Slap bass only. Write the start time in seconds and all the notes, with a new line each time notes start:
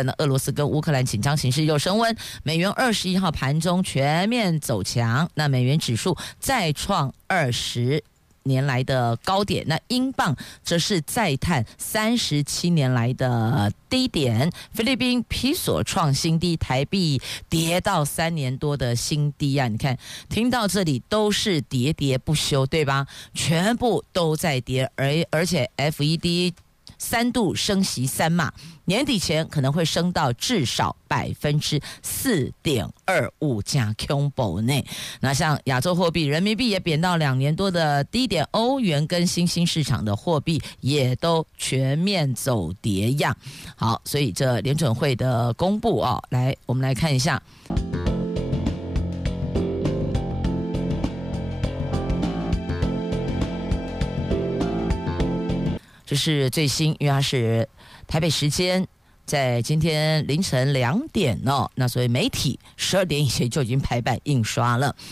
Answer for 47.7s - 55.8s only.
47.93 F2
48.07 F1
48.36 F1
48.52 F1
48.65 F1
49.26 F1
49.55 F1
49.84 G1
50.15 F1
50.44 F1
50.74 F1
50.90 F1
51.03 F1
51.63 F1
51.93 F1
52.22 A1
52.69 F2
52.82 F1
53.12 F1
53.28 F1
53.40 F1
54.01 F1
54.30 F1
54.60 A1
55.06 F2
55.20 F1
55.49 F1
55.66 F1